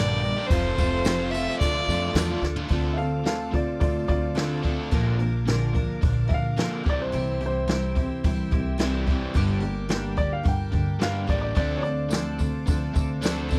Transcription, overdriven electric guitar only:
Already playing: G2 D3
0.08 G3 A#3 D4 G4
0.23 muted overdriven electric guitar stroke
0.36 G3 A#3 D4 G4
0.49 F2 C3 F3 A3 C4 F4
0.78 F3 A3 C4 F4
1.06 F2 C3 F3 A3 C4 F4
1.20 F3 A3 C4 F4
1.33 F3 A3 C4 F4
1.48 F3 A3 C4 F4
1.60 D3 A3 D4 F4
1.75 A3 D4 F4
1.89 D3 A3 D4 F4
2.16 D3 A3 D4 F4
2.30 A3 D4 F4
2.44 muted overdriven electric guitar stroke
2.56 A3 D4 F4
2.71 D3 A3 D4
2.98 D3 A3
3.25 D3 A3
3.52 D3 A3
3.81 D3 A3
4.09 D3 A3
4.36 D3 A3 D4
4.63 D3 A3 D4
4.92 A#2 D3 A#3
5.19 A#2 D3
5.46 A#2 D3
5.73 A#2 D3
6.01 A#2 D3
6.30 A#2 D3
6.57 A#2 D3 A#3
6.86 C3 E3 G3
7.14 C3 E3
7.41 C3 E3
7.68 C3 E3
7.96 C3 E3
8.25 C3 E3
8.52 C3 E3
8.79 C3 E3 G3
9.07 C3 E3 G3
9.35 G2 D3 G3
9.62 G2 D3
9.89 G2 D3
10.17 G2 D3
10.45 G2 D3
10.72 G2 D3
11.00 G2 D3 G3
11.27 G2 D3 G3
11.55 D3 A3 D4
11.83 D3 A3
12.09 D3 A3
12.39 D3 A3
12.66 D3 A3
12.93 D3 A3
13.21 D3 A3 D4
13.50 D3 A3 D4

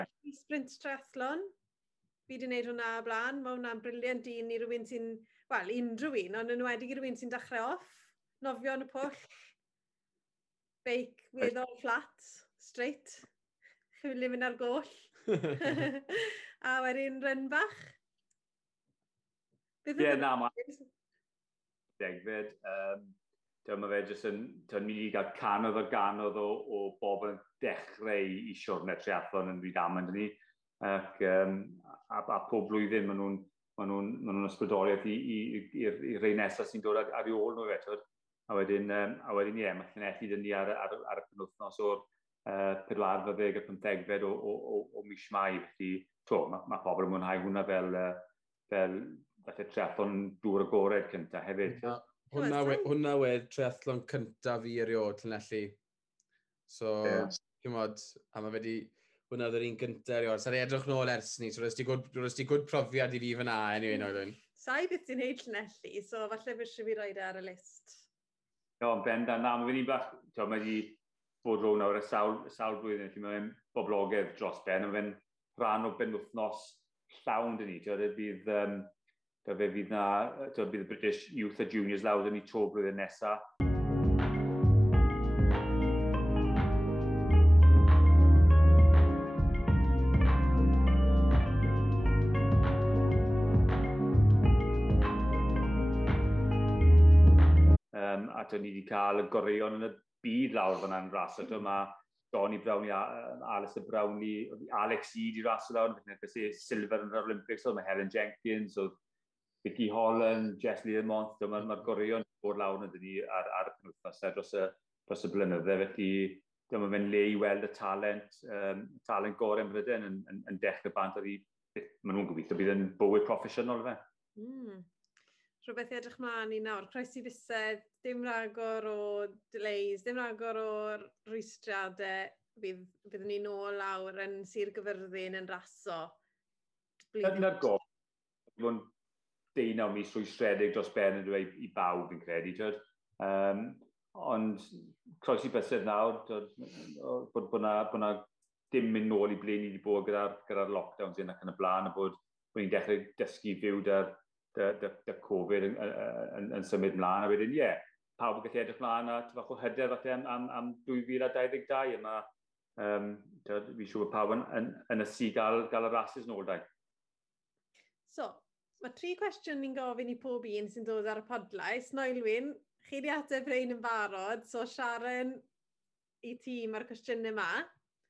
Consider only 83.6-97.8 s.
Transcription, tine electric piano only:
Already playing: G#3 C#4 F#4 A#4
83.88 G#3 C#4 F#4 A#4
84.47 G#3 C#4 F#4 A#4
84.90 G#3 C4 D#4 A#4
85.37 G#3 C4 D#4 C5
85.79 G#3 C4 D#4 A#4
86.25 G#3 C4 D#4 A#4
86.85 G#3 C4 D#4 A#4
87.28 F3 C#4 D#4 G#4
87.75 F3 C#4 D#4 A#4
88.17 F3 C#4 D#4 G#4
88.64 F3 C#4 D#4 G#4
89.06 F3 C#4 D#4 G#4
89.66 F3 C4 D4 A#4
90.12 F3 C4 D4 C5
90.55 F3 C4 D4 A#4
91.01 F3 C4 D4 A#4
91.62 G#3 C#4 F#4 A#4
92.04 G#3 C#4 F#4 A#4
92.51 G#3 C#4 F#4 C#5
92.93 G#3 C#4 F#4 A#4
93.39 G#3 C#4 F#4 A#4
93.99 G#3 C#4 F#4 A#4
94.41 G#3 C4 D#4 A#4
94.88 G#3 C4 D#4 C5
95.31 G#3 C4 D#4 A#4
95.76 G#3 C4 D#4 A#4
96.35 G#3 C4 D#4 A#4
96.79 F3 C#4 D#4 G#4
97.24 F3 C#4 D#4 A#4
97.67 F3 C#4 D#4 G#4

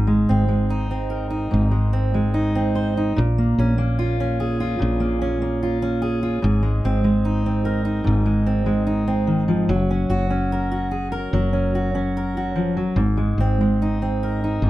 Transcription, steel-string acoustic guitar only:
Already playing: G#2
0.07 G#3
0.29 C4
0.48 G#3
0.70 D#4
0.91 C4
1.10 A#4
1.30 D#4
1.51 G#2
1.71 G#3
1.93 C4
2.14 G#3
2.34 D#4
2.55 C4
2.75 C5
2.97 D#4
3.16 A#2
3.38 A#3
3.59 C#4
3.78 A#3
3.99 F4
4.20 C#4
4.40 G#4
4.60 F4
4.79 A#2
5.00 A#3
5.22 C#4
5.42 A#3
5.63 F4
5.82 C#4
6.02 G#4
6.23 F4
6.42 G#2
6.63 G#3
6.85 C4
7.04 G#3
7.25 D#4
7.46 C4
7.65 A#4
7.85 D#4
8.04 G#2
8.26 G#3
8.46 C4
8.66 G#3
8.87 D#4
9.08 C4
9.27 D#3
9.48 F3
9.69 F#3
9.91 C#4
10.10 F#4
10.30 C#4
10.52 A#4
10.71 F#4
10.91 G#4
11.12 A#4
11.33 F#3
11.53 C#4
11.75 F#4
11.95 C#4
12.17 A#4
12.37 F#4
12.56 F3
12.77 F#3
12.96 G#2
13.17 G#3
13.40 C4
13.61 G#3
13.82 D#4
14.02 C4
14.23 A#4
14.44 D#4
14.63 G#2

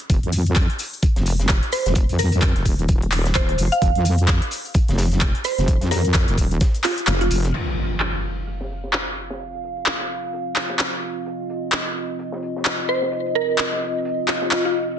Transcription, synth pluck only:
1.73 C5
2.19 A#4
3.35 C5
3.72 F5
5.45 C5
5.91 A#4
6.84 F4
7.07 F4
7.21 F4
12.89 C5
13.35 A#4
14.28 F4
14.52 F4
14.65 F4

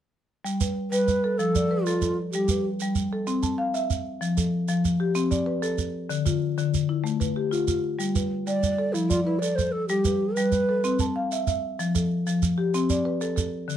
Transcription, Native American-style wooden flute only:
0.91 B4
1.38 A4
1.84 F4
2.32 G4
8.48 D5
8.93 E4
9.09 F4
9.24 E4
9.39 D5
9.55 C5
9.72 A4
9.88 G4
10.36 B4

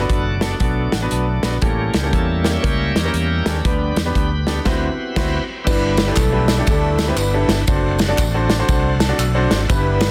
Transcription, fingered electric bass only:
0.60 B1
0.93 A1
1.12 B1
1.62 A1
1.94 C#2
2.13 E2
2.64 C#2
2.95 E2
3.14 E2
3.65 D2
3.96 E2
4.15 D2
4.66 D2
5.16 D2
5.67 G1
6.17 B1
6.67 D2
7.16 G1
7.48 G1
7.68 F#1
8.18 A1
8.69 C2
9.18 B1
9.50 G#1
9.70 G1

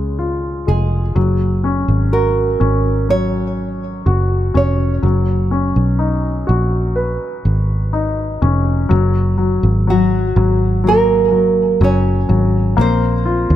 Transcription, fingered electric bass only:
Already playing: C#2
0.68 F1
1.16 F#1
1.88 G#1
2.61 G#1
4.06 F#1
4.55 F1
5.03 F#1
5.76 B1
6.49 A#1
7.45 G#1
8.42 F1
8.91 F#1
9.63 G#1
10.36 G#1
11.81 F#1
12.29 G#1
12.78 A#1
13.50 D#2

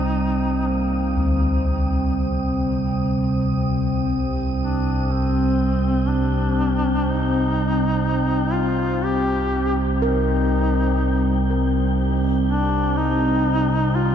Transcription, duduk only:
Already playing: D#4
0.68 A#3
4.61 D4
5.11 C4
6.08 D4
7.08 D#4
8.54 F4
9.04 G4
10.04 D#4
12.49 D4
12.97 D#4
13.95 F4

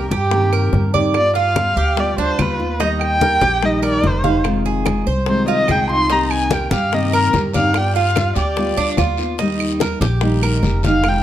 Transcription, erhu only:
Already playing: G4
0.11 G4
1.17 D5
1.37 F5
1.99 D5
2.19 C5
2.41 B4
2.83 D#5
3.02 G5
3.65 D#5
3.85 D5
4.07 C5
5.29 C5
5.49 D#5
5.71 G5
5.91 C6
6.12 A#5
6.31 G#5
6.53 G5
6.73 F5
6.94 D#5
7.14 A#4
7.55 F5
7.77 G5
7.97 F5
8.37 D5
10.86 F5
11.08 G5

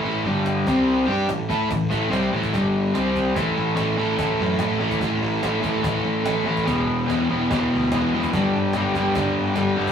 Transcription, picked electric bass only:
0.02 A1
0.23 G1
0.66 C2
1.07 G2
1.27 A1
1.50 A2
1.71 A1
1.92 A1
2.11 C2
2.32 A1
2.54 G1
2.95 C2
3.36 A1
3.57 A1
3.79 A1
3.99 A1
4.18 A1
4.40 F#2
4.60 A1
4.80 A1
5.02 A1
5.22 A1
5.43 A1
5.64 A1
5.84 A1
6.04 A1
6.25 A1
6.44 A1
6.68 E1
6.87 E1
7.11 E1
7.30 E1
7.50 E1
7.73 D2
7.93 E1
8.13 E1
8.33 G1
8.55 G1
8.75 G1
8.94 G1
9.16 G1
9.39 G1
9.58 G1
9.79 G1

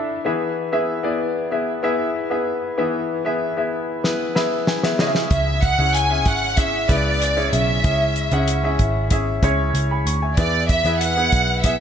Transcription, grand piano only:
Already playing: D4 E4 A4 E5
0.25 E3 B3 E4 G#4 E5
0.72 B3 E4 G#4 E5
1.03 B3 E4 G#4 D5
1.51 B3 E4 G#4 E5
1.83 B3 E4 G#4 E5
2.30 B3 E4 G#4 E5
2.78 E3 B3 E4 G#4 E5
3.25 B3 E4 G#4 E5
3.57 B3 E4 G#4 E5
4.04 B3 E4 G#4 B4
4.35 B3 E4 G#4 E5 B5
4.68 G#5
4.83 B3 E4 G#4 E5
4.99 C#3 C#4 E4 G#4 D#5 E5
5.07 E5
5.78 C#4 E4 G#4 F#5
6.10 C#4 E4 G#4 E5
6.56 C#4 E4 G#4 E5
6.88 C#3 E4 G#4 B4
7.36 C#4 E4 G#4 C#5
7.53 C#3
7.84 C#4 E4 G#4 E5
8.32 C#4 E4 G#4 F#5
8.63 C#4 E4 G#4 E5
9.11 C#4 E4 G#4 E5
9.43 C#4 E4 G#4 C#5
9.91 G#5 B5
10.07 C#6
10.22 E5 G#5
10.38 E3 B3 E4 G#4 E5
10.85 B3 E4 G#4 B4
11.17 B3 E4 G#4 B4
11.64 B3 E4 G#4 E5

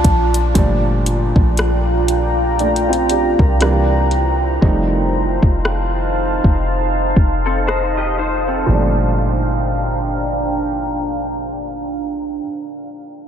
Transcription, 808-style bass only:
0.04 A#1
0.55 G1
1.36 A#1
3.39 C2
4.62 F1
5.43 F1
6.44 F1
7.16 F1
8.69 G1

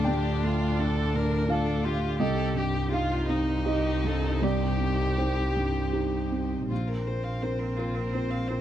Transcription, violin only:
Already playing: D4
1.47 D4
1.85 F4
2.19 G4
2.57 G4
2.91 F4
3.29 D#4
4.43 G4
6.71 F4
6.88 A#4
7.07 C5
7.24 F5
7.43 C5
7.59 A#4
7.77 F4
7.95 A#4
8.13 C5
8.31 F5
8.48 C5

